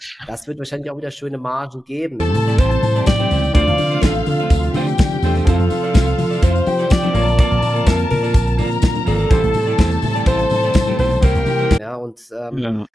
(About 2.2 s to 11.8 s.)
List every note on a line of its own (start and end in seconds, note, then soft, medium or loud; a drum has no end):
2.20 2.35 E2 loud
2.20 7.11 C3 medium
2.20 3.53 E3 medium
2.20 3.53 G3 medium
2.20 3.50 A3 medium
2.20 3.51 C4 medium
2.20 3.50 E4 medium
2.20 3.53 E4 medium
2.20 3.51 G4 medium
2.20 2.61 A4 loud
2.20 3.04 A4 medium
2.20 3.51 C5 medium
2.20 3.04 A5 loud
2.20 muted clean electric guitar stroke medium
2.20 closed hi-hat soft
2.34 2.60 A2 loud
2.34 muted clean electric guitar stroke soft
2.34 open hi-hat medium
2.34 tambourine medium
2.34 low conga medium
2.47 2.58 C4 medium
2.47 2.59 E4 medium
2.47 2.59 G4 medium
2.47 2.61 D5 medium
2.47 closed hi-hat soft
2.47 tambourine soft
2.58 2.76 A1 loud
2.58 2.77 C4 medium
2.58 2.72 E4 loud
2.58 2.71 G4 medium
2.58 3.07 C5 loud
2.58 2.71 C5 loud
2.58 kick loud
2.58 closed hi-hat medium
2.58 tambourine medium
2.71 muted clean electric guitar stroke soft
2.71 closed hi-hat medium
2.83 3.00 A2 loud
2.83 muted clean electric guitar stroke medium
2.83 open hi-hat medium
2.83 tambourine medium
2.83 muted conga medium
2.96 3.06 C4 soft
2.96 3.07 E4 medium
2.96 3.07 G4 medium
2.96 3.08 D5 medium
2.96 closed hi-hat soft
2.96 tambourine soft
3.06 3.24 A2 loud
3.06 3.54 G4 medium
3.06 3.52 D5 loud
3.06 3.54 G5 medium
3.06 kick loud
3.06 snare loud
3.06 tambourine loud
3.06 high conga loud
3.19 3.30 C4 medium
3.19 3.31 E4 medium
3.19 3.31 G4 medium
3.19 3.32 C5 medium
3.19 closed hi-hat soft
3.19 tambourine soft
3.19 high conga medium
3.31 3.48 C#2 medium
3.31 3.45 C4 medium
3.31 3.44 E4 medium
3.31 3.43 G4 medium
3.31 3.43 C5 medium
3.31 open hi-hat medium
3.31 tambourine medium
3.44 muted clean electric guitar stroke soft
3.44 closed hi-hat medium
3.44 tambourine soft
3.53 3.64 D2 loud
3.53 5.42 D3 medium
3.53 5.45 F3 medium
3.53 3.73 A3 medium
3.53 11.19 C4 medium
3.53 5.42 D4 medium
3.53 3.69 D4 medium
3.53 5.45 D4 medium
3.53 4.72 F4 medium
3.53 5.43 F4 medium
3.53 9.27 F4 medium
3.53 3.68 F4 loud
3.53 5.43 C5 medium
3.53 3.67 C5 loud
3.53 4.04 D5 loud
3.53 4.72 F5 loud
3.53 kick loud
3.53 closed hi-hat medium
3.53 tambourine medium
3.67 3.76 D2 medium
3.67 muted clean electric guitar stroke soft
3.67 closed hi-hat medium
3.78 3.96 D3 medium
3.78 muted clean electric guitar stroke soft
3.78 open hi-hat medium
3.78 tambourine medium
3.78 muted conga medium
3.91 4.01 A3 medium
3.91 4.02 D4 medium
3.91 4.03 F4 medium
3.91 4.04 C5 medium
3.91 closed hi-hat soft
4.02 4.20 A1 medium
4.02 4.21 A3 medium
4.02 4.16 D4 medium
4.02 4.15 F4 medium
4.02 4.27 A4 loud
4.02 4.15 D5 medium
4.02 kick loud
4.02 snare loud
4.02 tambourine loud
4.02 high conga medium
4.15 muted clean electric guitar stroke medium
4.15 closed hi-hat soft
4.26 4.44 D3 loud
4.26 4.72 A4 medium
4.26 muted clean electric guitar stroke soft
4.26 open hi-hat medium
4.26 tambourine medium
4.26 low conga medium
4.40 4.54 A3 medium
4.40 4.53 D4 medium
4.40 4.53 F4 medium
4.40 4.53 C5 medium
4.40 closed hi-hat soft
4.50 4.67 D2 loud
4.50 kick loud
4.50 closed hi-hat medium
4.50 tambourine medium
4.63 muted clean electric guitar stroke soft
4.63 closed hi-hat medium
4.74 4.92 D3 loud
4.74 4.93 A3 medium
4.74 4.88 D4 loud
4.74 4.88 F4 loud
4.74 5.45 G4 medium
4.74 4.87 C5 loud
4.74 5.45 G5 medium
4.74 open hi-hat medium
4.74 tambourine medium
4.74 muted conga medium
4.74 low conga medium
4.87 muted clean electric guitar stroke soft
4.87 closed hi-hat soft
4.87 tambourine soft
4.98 5.16 D3 loud
4.98 muted clean electric guitar stroke soft
4.98 kick loud
4.98 snare loud
4.98 tambourine loud
4.98 high conga medium
5.11 muted clean electric guitar stroke soft
5.11 closed hi-hat soft
5.11 tambourine soft
5.11 high conga medium
5.22 5.39 E2 medium
5.22 5.37 A3 medium
5.22 5.36 D4 medium
5.22 5.36 F4 medium
5.22 6.45 A4 medium
5.22 5.35 C5 medium
5.22 open hi-hat medium
5.22 tambourine medium
5.35 5.47 A3 soft
5.35 5.47 D4 medium
5.35 5.48 F4 medium
5.35 5.48 C5 medium
5.35 closed hi-hat soft
5.35 tambourine soft
5.45 5.56 F2 loud
5.45 7.10 F3 medium
5.45 9.27 F3 medium
5.45 7.11 C4 medium
5.45 5.65 C4 medium
5.45 5.60 E4 medium
5.45 6.64 F4 medium
5.45 7.11 F4 medium
5.45 7.12 A4 medium
5.45 5.60 A4 medium
5.45 6.64 F5 loud
5.45 kick loud
5.45 closed hi-hat medium
5.45 tambourine medium
5.45 muted conga soft
5.49 5.59 C5 loud
5.59 5.67 F2 loud
5.59 muted clean electric guitar stroke medium
5.59 closed hi-hat soft
5.70 5.97 F3 loud
5.70 muted clean electric guitar stroke soft
5.70 open hi-hat medium
5.70 tambourine medium
5.70 muted conga medium
5.83 5.93 C4 medium
5.83 5.94 E4 medium
5.83 5.94 A4 medium
5.83 5.96 D5 medium
5.83 closed hi-hat soft
5.94 6.12 C2 loud
5.94 6.12 C4 loud
5.94 6.07 E4 medium
5.94 6.07 A4 loud
5.94 6.06 C5 loud
5.94 kick loud
5.94 snare loud
5.94 tambourine loud
5.94 high conga medium
6.07 muted clean electric guitar stroke medium
6.07 closed hi-hat medium
6.18 6.35 F3 loud
6.18 muted clean electric guitar stroke soft
6.18 open hi-hat medium
6.18 tambourine medium
6.18 low conga medium
6.31 6.41 C4 medium
6.31 6.42 E4 medium
6.31 6.42 A4 medium
6.31 6.43 D5 medium
6.31 closed hi-hat soft
6.31 tambourine soft
6.42 6.60 F2 loud
6.42 6.60 C4 medium
6.42 6.55 E4 medium
6.42 6.54 A4 medium
6.42 6.94 C5 loud
6.42 6.54 C5 loud
6.42 kick loud
6.42 closed hi-hat medium
6.42 tambourine medium
6.55 muted clean electric guitar stroke soft
6.55 closed hi-hat soft
6.66 6.84 F3 loud
6.66 7.14 G4 medium
6.66 7.14 G5 medium
6.66 muted clean electric guitar stroke soft
6.66 open hi-hat medium
6.66 tambourine medium
6.66 muted conga medium
6.79 6.89 C4 soft
6.79 6.90 E4 medium
6.79 6.90 A4 medium
6.79 6.91 D5 medium
6.79 closed hi-hat medium
6.79 tambourine soft
6.90 7.16 F3 loud
6.90 7.39 D5 loud
6.90 muted clean electric guitar stroke soft
6.90 kick loud
6.90 snare loud
6.90 tambourine loud
6.90 high conga loud
7.03 7.14 C4 medium
7.03 7.14 E4 medium
7.03 7.14 A4 medium
7.03 7.15 C5 medium
7.03 closed hi-hat soft
7.03 tambourine soft
7.03 high conga medium
7.13 7.40 A#1 loud
7.13 9.29 D3 medium
7.13 9.02 A#3 medium
7.13 7.29 A#3 medium
7.13 9.29 A#3 medium
7.13 9.02 F4 medium
7.13 7.27 F4 medium
7.13 7.26 A4 medium
7.13 9.03 A#4 medium
7.13 8.56 A#4 medium
7.13 7.21 C#5 medium
7.13 7.26 D5 medium
7.13 8.56 A5 medium
7.13 open hi-hat medium
7.13 tambourine medium
7.22 9.06 D5 medium
7.27 muted clean electric guitar stroke medium
7.27 closed hi-hat medium
7.27 tambourine soft
7.38 7.56 A#3 medium
7.38 7.51 F4 medium
7.38 7.51 A4 medium
7.38 7.89 D5 loud
7.38 7.50 D5 medium
7.38 kick loud
7.38 closed hi-hat medium
7.38 tambourine medium
7.38 muted conga soft
7.51 7.59 A#1 loud
7.51 muted clean electric guitar stroke soft
7.51 closed hi-hat soft
7.62 7.80 A#2 loud
7.62 muted clean electric guitar stroke soft
7.62 open hi-hat medium
7.62 tambourine medium
7.62 muted conga medium
7.74 7.85 A#3 medium
7.74 7.85 F4 medium
7.74 7.86 A4 medium
7.74 7.87 D5 medium
7.74 closed hi-hat soft
7.86 8.04 F2 medium
7.86 8.04 A#3 medium
7.86 7.99 F4 medium
7.86 7.98 A4 medium
7.86 8.10 A#4 medium
7.86 7.98 E5 medium
7.86 kick loud
7.86 snare loud
7.86 tambourine loud
7.86 high conga medium
7.99 muted clean electric guitar stroke medium
7.99 closed hi-hat soft
8.10 8.36 A#2 loud
8.10 8.55 A#4 medium
8.10 muted clean electric guitar stroke soft
8.10 open hi-hat medium
8.10 tambourine medium
8.10 low conga medium
8.23 8.37 A#3 medium
8.23 8.37 F4 medium
8.23 8.36 A4 medium
8.23 8.36 D5 medium
8.23 closed hi-hat soft
8.23 tambourine soft
8.34 8.60 A#1 loud
8.34 kick loud
8.34 closed hi-hat medium
8.34 tambourine medium
8.47 muted clean electric guitar stroke soft
8.47 closed hi-hat soft
8.57 8.76 A#2 loud
8.57 8.76 A#3 medium
8.57 8.70 F4 medium
8.57 8.70 A4 loud
8.57 9.29 A#4 medium
8.57 8.69 D5 medium
8.57 9.29 A#5 loud
8.57 open hi-hat medium
8.57 tambourine medium
8.57 muted conga medium
8.70 muted clean electric guitar stroke soft
8.70 closed hi-hat soft
8.70 tambourine soft
8.82 9.00 A#2 loud
8.82 muted clean electric guitar stroke soft
8.82 kick loud
8.82 snare loud
8.82 tambourine loud
8.82 high conga medium
8.95 muted clean electric guitar stroke medium
8.95 closed hi-hat soft
8.95 tambourine soft
8.95 high conga medium
9.06 9.24 G#1 loud
9.06 9.19 A#3 medium
9.06 9.19 F4 medium
9.06 9.18 A4 medium
9.06 9.99 A4 loud
9.06 9.18 D5 medium
9.06 open hi-hat medium
9.06 tambourine medium
9.19 9.30 A#3 soft
9.19 9.30 F4 medium
9.19 9.31 A4 medium
9.19 9.31 D5 medium
9.19 closed hi-hat medium
9.29 9.40 A1 loud
9.29 11.78 C3 medium
9.29 11.78 E3 medium
9.29 11.78 G3 medium
9.29 11.18 A3 medium
9.29 9.48 A3 medium
9.29 11.19 E4 medium
9.29 9.43 E4 medium
9.29 11.78 E4 medium
9.29 9.42 G4 loud
9.29 11.19 G4 medium
9.29 11.19 A4 loud
9.29 9.41 C5 medium
9.29 11.20 C5 medium
9.29 11.19 A5 loud
9.29 kick loud
9.29 closed hi-hat medium
9.29 tambourine medium
9.29 muted conga soft
9.43 9.52 A1 loud
9.43 muted clean electric guitar stroke soft
9.43 closed hi-hat soft
9.54 9.72 A2 loud
9.54 muted clean electric guitar stroke soft
9.54 open hi-hat medium
9.54 tambourine medium
9.54 muted conga medium
9.67 9.77 A3 soft
9.67 9.78 E4 medium
9.67 9.78 G4 medium
9.67 9.80 D5 medium
9.67 closed hi-hat soft
9.78 9.96 E2 medium
9.78 9.96 A3 loud
9.78 9.92 E4 loud
9.78 9.91 G4 medium
9.78 9.91 C5 loud
9.78 kick loud
9.78 snare loud
9.78 tambourine loud
9.78 high conga medium
9.91 muted clean electric guitar stroke soft
9.91 closed hi-hat medium
10.02 10.20 A2 loud
10.02 muted clean electric guitar stroke soft
10.02 open hi-hat medium
10.02 tambourine medium
10.02 low conga medium
10.15 10.26 A3 medium
10.15 10.26 E4 medium
10.15 10.27 G4 medium
10.15 10.28 D5 medium
10.15 closed hi-hat soft
10.26 10.44 A1 loud
10.26 10.45 A3 medium
10.26 10.40 E4 loud
10.26 10.39 G4 medium
10.26 10.95 C5 loud
10.26 10.38 C5 loud
10.26 kick loud
10.26 closed hi-hat medium
10.26 tambourine medium
10.39 muted clean electric guitar stroke medium
10.39 closed hi-hat medium
10.50 10.68 A2 loud
10.50 muted clean electric guitar stroke soft
10.50 open hi-hat medium
10.50 tambourine medium
10.50 muted conga medium
10.63 10.74 A3 soft
10.63 10.74 E4 medium
10.63 10.74 G4 medium
10.63 10.75 D5 medium
10.63 closed hi-hat medium
10.63 tambourine soft
10.74 10.92 A2 loud
10.74 muted clean electric guitar stroke medium
10.74 kick loud
10.74 snare loud
10.74 tambourine loud
10.74 high conga loud
10.87 10.97 A3 medium
10.87 10.98 E4 medium
10.87 10.99 G4 medium
10.87 10.99 C5 medium
10.87 closed hi-hat soft
10.87 tambourine soft
10.87 high conga medium
10.98 11.16 B1 medium
10.98 11.13 A3 medium
10.98 11.12 E4 medium
10.98 11.11 G4 medium
10.98 11.25 C5 loud
10.98 11.11 C5 medium
10.98 open hi-hat medium
10.98 tambourine medium
11.11 muted clean electric guitar stroke soft
11.11 closed hi-hat soft
11.11 tambourine soft
11.21 11.32 C2 loud
11.21 11.78 C3 medium
11.21 11.78 A#3 medium
11.21 11.41 A#3 loud
11.21 11.78 A#3 medium
11.21 11.36 E4 loud
11.21 11.78 E4 medium
11.21 11.35 G4 medium
11.21 11.78 G4 medium
11.21 11.78 A#4 loud
11.21 11.78 C5 medium
11.21 11.34 C5 loud
11.21 11.78 G5 loud
11.21 kick loud
11.21 closed hi-hat medium
11.21 tambourine medium
11.21 muted conga soft
11.35 11.44 C2 loud
11.35 muted clean electric guitar stroke soft
11.35 closed hi-hat medium
11.46 11.63 C3 loud
11.46 muted clean electric guitar stroke soft
11.46 open hi-hat medium
11.46 tambourine soft
11.46 muted conga soft
11.59 11.70 A#3 medium
11.59 11.70 E4 medium
11.59 11.71 G4 medium
11.59 11.72 C5 medium
11.59 closed hi-hat soft
11.71 11.78 G1 loud
11.71 11.78 A#3 medium
11.71 11.78 E4 medium
11.71 11.78 G4 medium
11.71 11.78 D5 loud
11.71 kick loud
11.71 snare loud
11.71 tambourine loud
11.71 high conga medium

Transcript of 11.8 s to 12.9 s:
Ja? Und ähm, ja.